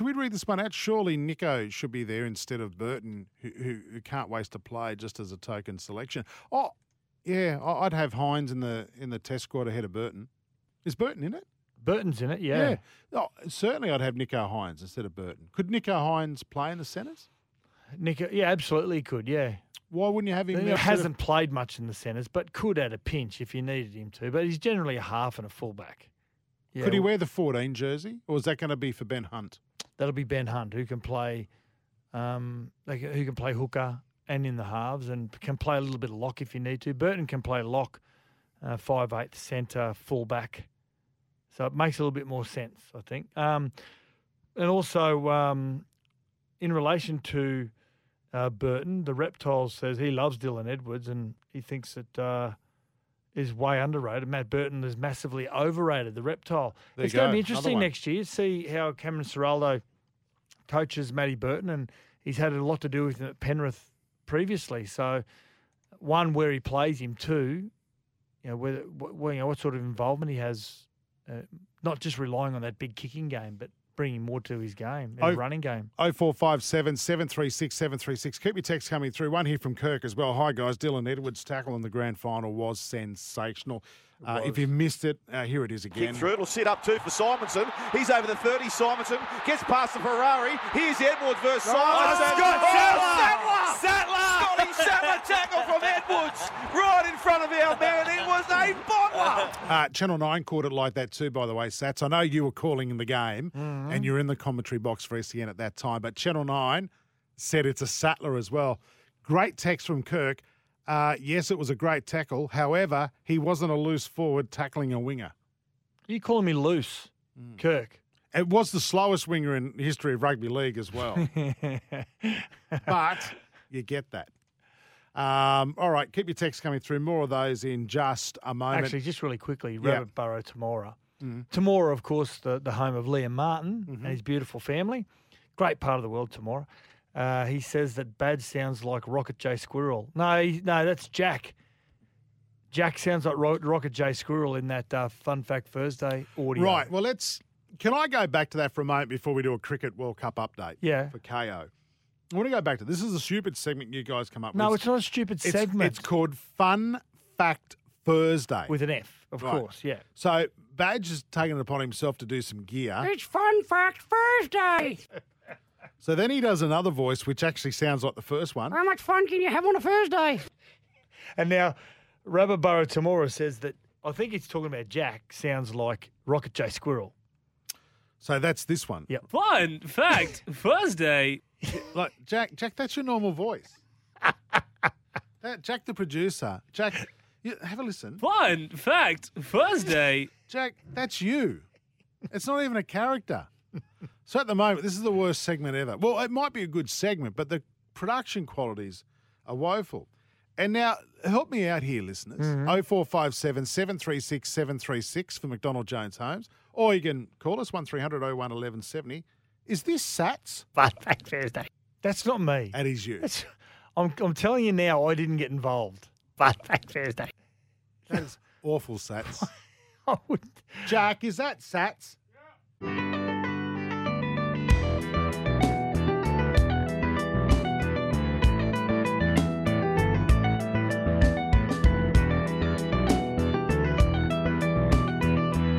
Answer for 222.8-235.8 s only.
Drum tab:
CC |------------|x-----------|------------|------------|
HH |------------|--x-x-x-x-x-|x-x-x-x-x-x-|x-x-x-x-x-x-|
SD |------------|------o-----|------o-----|------o-----|
BD |------------|o-----------|o-----o-----|o-----------|

CC |------------|------------|------------|
HH |x-x-x-------|x-x-x-x-x-x-|x-x-x-x-x-x-|
SD |------o--o--|------o-----|------o-----|
BD |o-----o-o-o-|o-----------|o-----o-----|